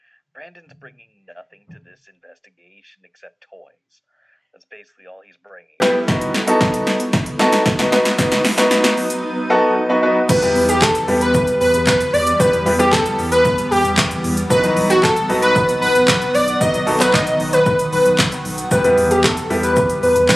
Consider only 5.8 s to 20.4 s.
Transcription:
Already playing: ambient pad G3 B3 E4 A4
5.81 grand piano B3 E4 G4 B4, snare
6.08 ambient pad F#3 B3 D#4 B4, grand piano B3 D#4 F#4 B4, kick, snare
6.21 closed hi-hat
6.34 snare
6.47 grand piano B3 D#4 F#4 A4, closed hi-hat
6.61 kick, snare
6.74 closed hi-hat
6.87 snare
7.00 closed hi-hat
7.13 kick, snare
7.26 closed hi-hat
7.39 grand piano B3 D#4 F#4 A4, snare
7.52 snare, closed hi-hat
7.66 kick, snare
7.79 grand piano B3 D#4 F#4 B4, snare, closed hi-hat
7.92 grand piano B3 D#4 F#4 B4, snare
8.05 snare, closed hi-hat
8.18 grand piano B3 D#4 F#4 B4, kick, snare, shaker
8.32 snare, closed hi-hat, shaker
8.45 snare, open hi-hat, shaker
8.57 grand piano B3 D#4 F#4 B4, snare, closed hi-hat, shaker
8.71 snare, shaker
8.84 snare, closed hi-hat, shaker
8.97 open hi-hat, shaker
9.10 closed hi-hat, shaker
9.50 grand piano B3 D#4 F#4 A4 F#5
9.76 grand piano D#5
9.89 grand piano B3 D#4 F#4 B4
10.03 grand piano B3 D#4 F#4 B4
10.29 ambient pad E3 G3 B3 G4, grand piano G3 B3 E4 G4 B4, digital synth lead B4, kick, crash, shaker
10.42 sub bass E2, grand piano G3 B3 E4 G4 B4, closed hi-hat, shaker
10.55 sub bass E2, open hi-hat, shaker
10.69 digital synth lead G4, closed hi-hat, shaker
10.82 digital synth lead A4, kick, snare, clap, shaker
10.95 closed hi-hat, shaker
11.08 sub bass E2, grand piano G3 B3 E4 G4 B4, open hi-hat, shaker
11.21 digital synth lead B4, closed hi-hat, shaker
11.34 kick, shaker
11.47 closed hi-hat, shaker
11.61 sub bass E2, digital synth lead B4, open hi-hat, shaker
11.74 sub bass E2, closed hi-hat, shaker
11.87 digital synth lead B4, kick, snare, clap, shaker
12.01 closed hi-hat, shaker
12.13 sub bass E2, digital synth lead D5, open hi-hat, shaker
12.27 closed hi-hat, shaker
12.39 grand piano G3 B3 E4 G4 B4, digital synth lead B4, ambient pad F#5, kick, shaker
12.53 sub bass E2, closed hi-hat, shaker
12.66 sub bass E2, grand piano G3 B3 E4 G4 B4, open hi-hat, shaker
12.79 grand piano G3 B3 E4 G4 B4, digital synth lead G4, closed hi-hat, shaker
12.92 digital synth lead A4, kick, snare, clap, shaker
13.06 closed hi-hat, shaker
13.19 sub bass E2, open hi-hat, shaker
13.32 digital synth lead B4, closed hi-hat, shaker
13.45 kick, shaker
13.58 closed hi-hat, shaker
13.71 sub bass E2, digital synth lead G4, open hi-hat, shaker
13.84 sub bass E2, closed hi-hat, shaker
13.98 kick, snare, clap, shaker
14.11 closed hi-hat, shaker
14.24 sub bass E2, open hi-hat, shaker
14.37 closed hi-hat, shaker
14.50 ambient pad D#3 F#3, grand piano F#3 B3 D#4 F#4 B4, digital synth lead B4, kick, shaker
14.63 sub bass B1, grand piano F#3 B3 D#4 F#4 B4, closed hi-hat, shaker
14.77 sub bass B1, open hi-hat, shaker
14.90 digital synth lead F#4, closed hi-hat, shaker
15.03 digital synth lead A4, kick, snare, clap, shaker
15.16 closed hi-hat, shaker
15.29 sub bass B1, grand piano F#3 B3 D#4 F#4 B4, open hi-hat, shaker
15.42 digital synth lead B4, closed hi-hat, shaker
15.56 kick, shaker
15.69 closed hi-hat, shaker
15.81 sub bass B1, digital synth lead B4, open hi-hat, shaker
15.95 sub bass B1, closed hi-hat, shaker
16.08 digital synth lead B4, kick, snare, clap, shaker
16.22 closed hi-hat, shaker
16.34 sub bass B1, digital synth lead D5, open hi-hat, shaker
16.48 closed hi-hat, shaker
16.60 grand piano F#3 B3 D#4 F#4 B4, digital synth lead D#5, kick, shaker
16.74 sub bass B1, closed hi-hat, shaker
16.86 sub bass B1, grand piano F#3 B3 D#4 F#4 A4, open hi-hat, shaker
17.00 grand piano F#3 B3 D#4 F#4 B4, digital synth lead B4, clap, closed hi-hat, shaker
17.14 digital synth lead D#5, kick, snare, clap, shaker
17.27 closed hi-hat, shaker
17.40 sub bass B1, open hi-hat, shaker
17.53 digital synth lead B4, closed hi-hat, shaker
17.66 kick, shaker
17.79 closed hi-hat, shaker
17.93 sub bass B1, digital synth lead B4, open hi-hat, shaker
18.06 sub bass B1, closed hi-hat, shaker
18.18 kick, snare, clap, shaker
18.32 closed hi-hat, shaker
18.45 sub bass B1, open hi-hat, shaker
18.58 closed hi-hat, shaker
18.71 ambient pad E3 G3 B3 G4, grand piano G3 B3 E4 G4 B4, digital synth lead B4, kick, shaker
18.84 sub bass E2, grand piano G3 B3 E4 G4 B4, closed hi-hat, shaker
18.98 sub bass E2, open hi-hat, shaker
19.11 digital synth lead G4, closed hi-hat, shaker
19.24 digital synth lead A4, kick, snare, clap, shaker
19.37 closed hi-hat, shaker
19.50 sub bass E2, grand piano G3 B3 E4 G4 B4, open hi-hat, shaker
19.63 digital synth lead B4, closed hi-hat, shaker
19.76 kick, shaker
19.90 closed hi-hat, shaker
20.03 sub bass E2, digital synth lead B4, open hi-hat, shaker
20.16 sub bass E2, closed hi-hat, shaker
20.29 digital synth lead B4, kick, snare, clap, shaker

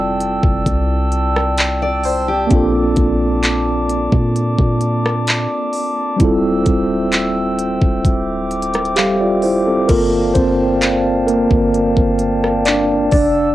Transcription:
Already playing: 808-style bass F1, tine electric piano G3 C4 E4 F4 A4, glass harmonica D5 G5 A5 E6
0.21 closed hi-hat
0.43 808-style bass F1, kick
0.66 808-style bass C2, kick, closed hi-hat
1.12 closed hi-hat
1.36 cross-stick
1.58 clap, closed hi-hat
1.82 steel-string acoustic guitar D5
2.04 steel-string acoustic guitar C5, open hi-hat
2.28 steel-string acoustic guitar G4
2.47 tine electric piano A#3 C4, glass harmonica A#3 A5 D6, kick, closed hi-hat
2.51 808-style bass A#1, tine electric piano D4 F4
2.55 tine electric piano A4
2.96 808-style bass A#1, kick, closed hi-hat
3.43 clap, closed hi-hat
3.89 closed hi-hat
4.12 808-style bass A#2, kick
4.36 closed hi-hat
4.58 808-style bass A#2, kick
4.81 closed hi-hat
5.06 cross-stick
5.27 clap, closed hi-hat
5.73 open hi-hat
6.16 808-style bass D1, tine electric piano G3 C4 E4, glass harmonica C5 E5 G5 E6, kick, closed hi-hat
6.22 tine electric piano F4 A4
6.66 808-style bass D1, kick, closed hi-hat
7.12 clap, closed hi-hat
7.59 closed hi-hat
7.82 808-style bass D1, kick
8.05 808-style bass D1, glass harmonica D6, kick, closed hi-hat
8.51 closed hi-hat
8.62 closed hi-hat
8.74 cross-stick, closed hi-hat
8.85 closed hi-hat
8.96 tine electric piano G3 G4 A4 F5, clap, closed hi-hat
9.21 tine electric piano F4 D5
9.42 tine electric piano E4 C5, open hi-hat
9.67 tine electric piano C4 A4
9.88 808-style bass G1, tine electric piano A#3 F4 A4 A#4, glass harmonica D5 F5 G5 A5, kick, closed hi-hat, crash
10.34 808-style bass G1, tine electric piano C4 C5, kick, closed hi-hat
10.82 clap, closed hi-hat
11.27 tine electric piano A#3 A#4, closed hi-hat
11.51 808-style bass G1, kick
11.74 closed hi-hat
11.97 808-style bass G1, kick
12.19 closed hi-hat
12.44 cross-stick
12.65 tine electric piano D4 D5, clap, closed hi-hat
13.11 808-style bass F1, tine electric piano D4 D5, glass harmonica E6, kick, open hi-hat

